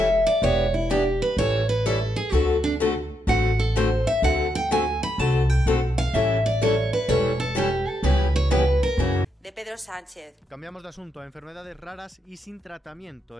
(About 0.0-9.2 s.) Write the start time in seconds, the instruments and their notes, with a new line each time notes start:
Already playing: upright bass E1, steel-string acoustic guitar E5
0.27 steel-string acoustic guitar D5
0.42 upright bass E1, steel-string acoustic guitar E3 B3 D4 G4 C#5
0.74 steel-string acoustic guitar E4
0.90 steel-string acoustic guitar E3 B3 D4 G4
1.22 steel-string acoustic guitar B4
1.37 upright bass A1, steel-string acoustic guitar E3 G3 C#4 E4 A4 C#5
1.69 steel-string acoustic guitar B4
1.86 steel-string acoustic guitar E3 G3 C#4 E4 A4
2.16 steel-string acoustic guitar G#4
2.32 upright bass D2, steel-string acoustic guitar D3 A3 C4 F#4 A4
2.64 steel-string acoustic guitar D4
2.80 steel-string acoustic guitar D3 A3 C4 F#4 A4
3.27 upright bass A1, steel-string acoustic guitar D3 A3 C4 F#4 A4 F#5
3.60 steel-string acoustic guitar A4
3.76 steel-string acoustic guitar D3 A3 C4 F#4 A4 C5
4.07 steel-string acoustic guitar E5
4.22 upright bass D2, steel-string acoustic guitar D3 A3 C4 F#4 A4 F#5
4.55 steel-string acoustic guitar G5
4.71 steel-string acoustic guitar D3 A3 C4 F#4 A4 G#5
5.03 steel-string acoustic guitar B5
5.18 upright bass C2, steel-string acoustic guitar D3 A3 C4 F#4 A4 A5
5.50 steel-string acoustic guitar G5
5.66 upright bass B1, steel-string acoustic guitar D3 A3 C4 F#4 A4 F#5
5.98 steel-string acoustic guitar F5
6.13 upright bass A1, steel-string acoustic guitar E3 G3 C#4 E4 A4 E5
6.46 steel-string acoustic guitar D5
6.62 steel-string acoustic guitar E3 G3 C#4 E4 A4 C#5
6.93 steel-string acoustic guitar B4
7.08 upright bass E1, steel-string acoustic guitar E3 G3 C#4 E4 A4 C#5
7.40 steel-string acoustic guitar A4
7.55 steel-string acoustic guitar E3 G3 C#4 E4 G4 A4
7.88 steel-string acoustic guitar A4
8.03 upright bass C#2, steel-string acoustic guitar C#3 E3 G3 B3 C#4 E4 G4 B4
8.36 steel-string acoustic guitar C#5
8.50 steel-string acoustic guitar C#3 E3 G3 B3 C#4 E4 G4 B4
8.83 steel-string acoustic guitar A#4
8.97 upright bass F#2, steel-string acoustic guitar C#3 E3 F#3 A#3 C#4 E4 F#4 A#4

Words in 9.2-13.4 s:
de Pedro Sánchez. Cambiamos de asunto. Enfermedades raras y sin tratamiento.